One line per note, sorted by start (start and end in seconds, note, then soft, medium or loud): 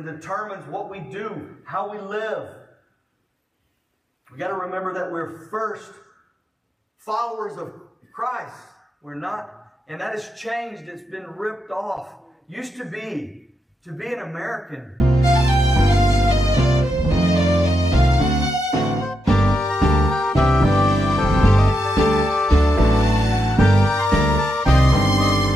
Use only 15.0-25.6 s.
15.00 15.72 C2 medium
15.00 15.73 C2 medium
15.00 15.73 C3 medium
15.00 15.72 G3 medium
15.00 15.72 A#3 medium
15.00 15.73 A#3 medium
15.00 15.72 C4 medium
15.00 15.72 F4 medium
15.00 15.74 F4 medium
15.23 15.35 F5 medium
15.36 15.50 A5 medium
15.50 15.90 G5 medium
15.74 16.53 G1 medium
15.74 16.53 G2 medium
15.74 16.52 C3 medium
15.74 16.53 G3 medium
15.74 16.53 A#3 medium
15.74 16.53 C4 medium
15.74 16.53 F4 medium
15.78 16.54 F4 medium
15.89 16.30 F5 medium
16.30 16.57 D#5 medium
16.56 16.80 C2 medium
16.56 16.79 C3 medium
16.56 16.80 G3 medium
16.56 16.80 A#3 medium
16.56 16.80 C4 medium
16.56 16.80 F4 medium
16.56 16.83 D5 medium
16.83 17.09 C5 medium
16.90 16.97 D2 soft
16.90 16.98 D2 soft
16.98 17.04 D#2 medium
17.04 17.11 E2 medium
17.09 17.88 F2 medium
17.09 17.87 D#3 medium
17.09 17.88 F3 medium
17.09 17.87 A3 medium
17.09 17.88 A3 medium
17.09 17.88 C4 medium
17.09 17.88 D#4 medium
17.09 17.88 F4 medium
17.09 17.38 D#5 medium
17.13 17.89 F4 medium
17.38 17.65 D5 medium
17.65 17.92 D#5 medium
17.92 18.15 C2 medium
17.92 18.15 C3 medium
17.92 18.14 D#3 medium
17.92 18.14 A3 medium
17.92 18.15 A3 medium
17.92 18.15 C4 medium
17.92 18.15 D#4 medium
17.92 18.15 F4 medium
17.92 18.19 F5 medium
18.19 18.42 D2 medium
18.19 18.42 D3 medium
18.19 18.42 A3 medium
18.19 18.42 C4 medium
18.19 18.42 D4 medium
18.19 18.42 F#4 medium
18.19 19.00 F#5 medium
18.73 18.96 A1 medium
18.73 18.96 A2 medium
18.73 18.96 D3 medium
18.73 18.96 A3 medium
18.73 18.96 C4 medium
18.73 18.96 D4 medium
18.73 18.96 F#4 medium
19.01 19.13 C5 medium
19.27 19.50 G1 medium
19.27 19.50 G1 loud
19.27 19.50 G2 medium
19.27 19.50 D3 medium
19.27 19.50 G3 medium
19.27 19.50 A#3 medium
19.27 19.50 D4 medium
19.27 19.50 G4 medium
19.27 20.32 G4 medium
19.27 20.32 A#4 medium
19.27 19.70 D5 loud
19.27 20.31 A#5 medium
19.69 19.75 A#5 medium
19.81 20.04 D2 loud
19.81 20.04 D2 medium
19.81 20.04 D3 medium
19.81 20.04 G3 medium
19.81 20.04 A#3 medium
19.81 20.04 D4 medium
19.81 20.04 G4 medium
19.81 20.10 A5 loud
20.11 20.22 G5 medium
20.35 20.58 C2 medium
20.35 20.58 C3 medium
20.35 20.58 E3 medium
20.35 20.58 C4 medium
20.35 20.58 D4 medium
20.35 20.58 E4 medium
20.35 20.58 G4 medium
20.35 20.63 G4 medium
20.35 20.64 E5 loud
20.35 21.43 G5 medium
20.60 21.22 G1 medium
20.60 21.39 G1 medium
20.60 21.39 G2 medium
20.60 21.38 E3 medium
20.60 21.39 C4 medium
20.60 21.39 D4 medium
20.60 21.39 E4 medium
20.64 21.40 G4 medium
20.64 21.16 G4 medium
20.64 21.19 D5 loud
21.17 21.97 G4 medium
21.17 21.97 A4 medium
21.17 21.58 C5 medium
21.23 21.29 E1 medium
21.23 21.29 E2 medium
21.29 21.36 F1 medium
21.29 21.36 F2 medium
21.35 21.42 F#1 medium
21.35 21.43 F#2 medium
21.42 21.66 G1 loud
21.42 21.66 G1 medium
21.42 21.66 G2 medium
21.42 21.65 G3 medium
21.42 21.66 A3 medium
21.42 21.66 D4 medium
21.42 21.66 G4 loud
21.42 21.66 A4 medium
21.42 22.49 A5 loud
21.58 21.70 D#5 medium
21.85 21.91 D5 medium
21.97 22.19 D2 loud
21.97 22.20 D2 medium
21.97 22.20 D3 loud
21.97 22.19 G3 medium
21.97 22.19 A3 medium
21.97 22.20 A3 medium
21.97 22.19 D4 medium
21.97 22.20 D4 medium
21.97 22.20 G4 medium
21.97 22.48 G4 medium
21.97 22.20 A4 medium
21.97 23.02 A4 medium
21.97 23.01 D5 medium
22.50 22.73 D2 loud
22.50 22.74 D2 medium
22.50 22.73 D3 medium
22.50 22.73 F#3 medium
22.50 22.73 A3 medium
22.50 22.73 D4 medium
22.50 22.74 D4 medium
22.50 22.73 F#4 medium
22.50 22.74 A4 medium
22.50 23.54 A5 loud
22.75 23.54 A1 medium
22.75 23.55 A1 medium
22.75 23.54 A2 loud
22.75 23.53 F#3 medium
22.75 23.54 A3 medium
22.75 23.54 D4 medium
22.75 23.55 F#4 loud
22.79 23.55 A4 medium
23.32 23.57 F#5 medium
23.58 23.81 G1 medium
23.58 23.81 G1 loud
23.58 23.81 G2 medium
23.58 23.81 G3 medium
23.58 23.81 A3 medium
23.58 23.81 A#3 medium
23.58 23.81 D4 medium
23.58 23.81 G4 medium
23.58 23.81 A4 medium
23.58 24.63 A#4 medium
23.58 24.63 D5 medium
23.58 24.00 G5 loud
23.58 24.63 A#5 loud
23.99 24.05 C6 medium
24.11 24.35 D2 medium
24.11 24.35 D2 loud
24.11 24.35 D3 medium
24.11 24.35 G3 medium
24.11 24.35 A3 medium
24.11 24.35 A#3 medium
24.11 24.35 D4 medium
24.11 24.35 G4 medium
24.11 24.35 A4 medium
24.11 24.37 A#5 loud
24.39 24.51 A5 loud
24.65 24.89 C2 medium
24.65 24.89 C2 loud
24.65 24.89 C3 medium
24.65 24.89 D#3 medium
24.65 24.89 C4 medium
24.65 24.89 D4 medium
24.65 24.89 D#4 medium
24.65 24.89 G4 medium
24.65 25.46 D5 medium
24.65 24.91 D#5 medium
24.65 24.78 G5 loud
24.65 25.55 C6 loud
24.91 25.55 G1 medium
24.91 25.55 G2 medium
24.91 25.55 D3 medium
24.91 25.55 D#3 medium
24.91 25.55 C4 medium
24.91 25.55 G4 medium
24.91 25.05 D#5 medium
25.20 25.32 D#5 medium
25.48 25.54 D5 medium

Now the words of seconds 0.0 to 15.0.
determines what we do, how we live. We got to remember that we're first followers of Christ. We're not, and that has changed. It's been ripped off. Used to be, to be an American